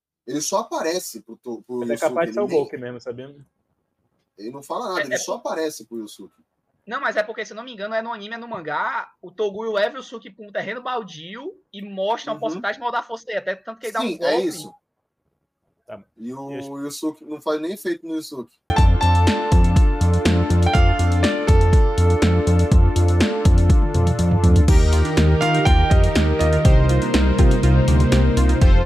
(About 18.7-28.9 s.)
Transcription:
Already playing: D4 F4 A4
18.76 F2 A5, kick, closed hi-hat
19.01 F2 A5, closed hi-hat
19.15 closed hi-hat
19.27 snare, closed hi-hat
19.52 F2, kick, closed hi-hat
19.64 closed hi-hat
19.76 kick, closed hi-hat
20.01 F2, closed hi-hat
20.14 closed hi-hat
20.25 F2, snare, closed hi-hat
20.50 F2, closed hi-hat
20.63 G5, closed hi-hat
20.73 F2 D4 F4 A4 F5, kick, closed hi-hat
20.99 F2, closed hi-hat
21.12 closed hi-hat
21.23 D5, snare, closed hi-hat
21.47 F2 A4, kick, closed hi-hat
21.61 closed hi-hat
21.73 kick, closed hi-hat
21.98 F2, closed hi-hat
22.10 closed hi-hat
22.22 F2, snare, closed hi-hat
22.47 F2, closed hi-hat
22.59 closed hi-hat
22.72 F2, kick, closed hi-hat
22.96 F2, closed hi-hat
23.08 closed hi-hat
23.20 snare, closed hi-hat
23.45 F2, kick, closed hi-hat
23.58 closed hi-hat
23.70 kick, closed hi-hat, high tom
23.82 high tom
23.94 F2, closed hi-hat, mid tom
24.07 closed hi-hat, mid tom
24.19 F2, closed hi-hat
24.31 mid tom
24.44 F2, closed hi-hat, floor tom
24.56 closed hi-hat, floor tom
24.68 D#2 D#3 D#4 G4 A#4, kick, closed hi-hat, crash
24.93 F4, closed hi-hat
25.05 D4, closed hi-hat
25.17 D#2 D#4, snare, closed hi-hat
25.41 D#3 F4 F5, closed hi-hat
25.55 D#4, closed hi-hat
25.65 D#2 F4 G5, kick, closed hi-hat
25.90 F2 G4 D#5, kick, closed hi-hat
26.04 closed hi-hat
26.15 D#2 G4, snare, closed hi-hat
26.39 D#2 F4 D#5, closed hi-hat
26.53 F4, closed hi-hat
26.65 C2 C3 G3 A#3 D#4 G4 A#4 C5, kick, closed hi-hat
26.89 F4, closed hi-hat
27.02 D4, closed hi-hat
27.14 C2 D#4, snare, closed hi-hat
27.39 C3 F4, kick, closed hi-hat
27.51 D#4, closed hi-hat
27.63 C2 F4, closed hi-hat
27.88 D2 G4, closed hi-hat
28.00 closed hi-hat
28.12 C2 G4, snare, closed hi-hat
28.37 C2 F4, closed hi-hat
28.49 F4, closed hi-hat
28.61 F1 F3 A3 C4 F4 G4 A4 C5, kick, closed hi-hat

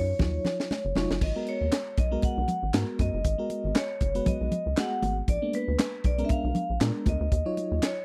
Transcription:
Already playing: F#2 C#5
0.19 D#2 F#3 D#4 F4 C#5, kick, snare, muted conga, low conga
0.45 snare, low conga
0.60 snare
0.71 snare, high conga
0.85 F#1
0.95 F1 F#3 D#4 F4 C#5, snare, high conga
1.10 F#1, snare
1.21 G#1 D#5, kick, crash
1.35 G#3 B3 F#4 A#4
1.47 C#5, closed hi-hat
1.61 D#2
1.72 snare, clap, closed hi-hat, high conga
1.97 B1 D#5, kick, closed hi-hat, muted conga
2.11 G#3 B3 F#4 A#4
2.22 F#5, kick, closed hi-hat, muted conga
2.37 B1
2.48 closed hi-hat, low conga
2.63 G#1
2.74 G#2 G#3 B3 F#4 A#4, snare, clap, closed hi-hat, high conga
2.99 F#2 D#5, kick, closed hi-hat, high conga
3.14 F#1
3.24 G#1, kick, closed hi-hat
3.38 G#3 B3 F#4 A#4
3.50 closed hi-hat, muted conga
3.64 G#1
3.75 C#5, snare, clap, closed hi-hat, high conga
4.01 F#1, kick, closed hi-hat, muted conga
4.15 G#3 B3 F#4 B4, closed hi-hat
4.26 D#5, kick, closed hi-hat, muted conga, low conga
4.41 B1
4.52 closed hi-hat, low conga
4.66 C#2
4.77 G#3 B3 F#4 G#4 F#5, snare, clap, closed hi-hat, high conga
5.03 G#1, closed hi-hat, high conga
5.28 A#1 D5, kick, closed hi-hat
5.42 G#3 A#3 B3 D4
5.53 B4, closed hi-hat, muted conga
5.68 D2
5.79 snare, clap, closed hi-hat, high conga
6.04 B1 D5, kick, closed hi-hat, muted conga
6.18 G#3 B3 C#4 A#4, closed hi-hat
6.25 D4 E5
6.29 F5, kick, closed hi-hat, muted conga
6.44 B1
6.55 closed hi-hat, low conga
6.70 A#1
6.80 A#2 G#3 B3 D4 A#4, snare, clap, closed hi-hat, high conga
7.06 D2 D#5, kick, closed hi-hat, high conga
7.20 D2
7.32 D#2, kick, closed hi-hat
7.45 F#3 D#4 F4 C#5
7.57 closed hi-hat, muted conga
7.71 D#2
7.82 C#5, snare, clap, closed hi-hat, high conga

